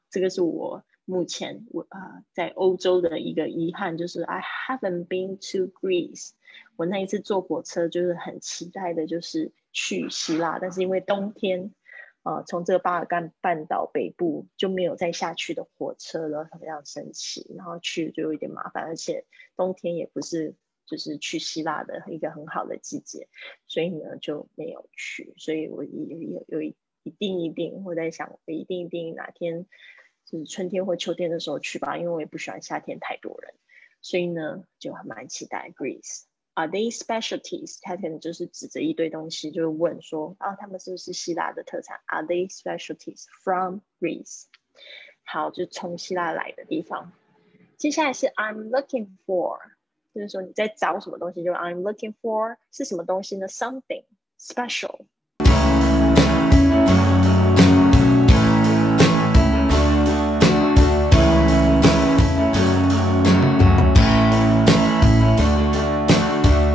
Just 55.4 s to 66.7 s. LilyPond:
<<
  \new Staff \with { instrumentName = "Clean electric guitar" } { \time 4/4 \key a \major \tempo 4 = 85 <cis e a cis' e'>8 <e a cis' e'>16 <a cis' e'>16 <cis e a cis' e'>16 <a cis' e'>8 <a cis' e'>16 <fis, cis fis a cis' fis'>16 <fis a cis' fis'>16 <fis a cis' fis'>8 <fis, cis fis a cis' fis'>16 <fis a cis' fis'>16 <fis a cis' fis'>8 | <a, e a cis' a'>8 <e a cis' a'>16 <a cis' a'>16 <a, e a cis' a'>16 <a cis' a'>8 <a cis' a'>16 <d a d' fis'>16 <a d' fis'>16 <d a d' fis'>8 <d a d' fis'>16 <a d' fis'>16 <d a d' fis'>8 | <cis e a cis' e'>8 <e a cis' e'>16 <a cis' e'>16 <cis e a cis' e'>16 <a cis' e'>8 <a cis' e'>16 <fis, cis fis a cis' fis'>16 <fis a cis' fis'>16 <fis a cis' fis'>8 <fis, cis fis a cis' fis'>16 <fis a cis' fis'>16 <fis a cis' fis'>8 | <a, e a cis' e'>8 <e a cis' e'>16 <a cis' e'>16 <a, e a cis' e'>16 <a cis' e'>8 <a cis' e'>16 <d a d' fis'>16 <a d' fis'>16 <d a d' fis'>8 <d a d' fis'>16 <a d' fis'>16 <d a d' fis'>8 | }
  \new Staff \with { instrumentName = "Steel-string acoustic guitar" } { \time 4/4 \key a \major <cis e a cis' e'>4 <cis e a cis' e'>8 <a cis' e'>8 <fis a cis' fis'>4 <fis, cis fis a cis' fis'>8 <fis a cis' fis'>8 | <a, e a cis' e'>4 <a, e a cis' e'>8 <a cis' e'>8 <d a d' fis'>4 <d a d' fis'>8 <a d' fis'>8 | <cis e a cis' e'>4 <cis e a cis' e'>8 <a cis' e'>8 <fis a cis' fis'>4 <fis, cis fis a cis' fis'>8 <fis a cis' fis'>8 | <a, e a cis' e'>4 <a, e a cis' e'>8 <a cis' e'>8 <d a d' fis'>4 <d a d' fis'>8 <a d' fis'>8 | }
  \new Staff \with { instrumentName = "Upright bass" } { \clef bass \time 4/4 \key a \major cis,4. e,8 fis,4. b,,8 | a,,4. cis,8 d,4. d,8 | cis,4. e,8 fis,4. cis,8 | a,,4. a,,8 d,4. d,8 | }
  \new DrumStaff \with { instrumentName = "Drums" } \drummode { \time 4/4 <hho bd>8 hho8 <hho sn>8 <hho bd>8 hho8 hho8 <hho sn>8 <hho bd>8 | <hho bd>8 hho8 <hho sn>8 <hho bd>8 <hho sn>8 hho8 <hho sn>8 <hho bd>8 | <hho bd>8 hho8 <hho sn>8 <hho bd>8 hho8 hho8 sn16 tommh16 toml16 tomfh16 | <cymc bd>8 hho8 <hho sn>8 <hho bd>8 hho8 hho8 <hho sn>8 <hho bd>8 | }
>>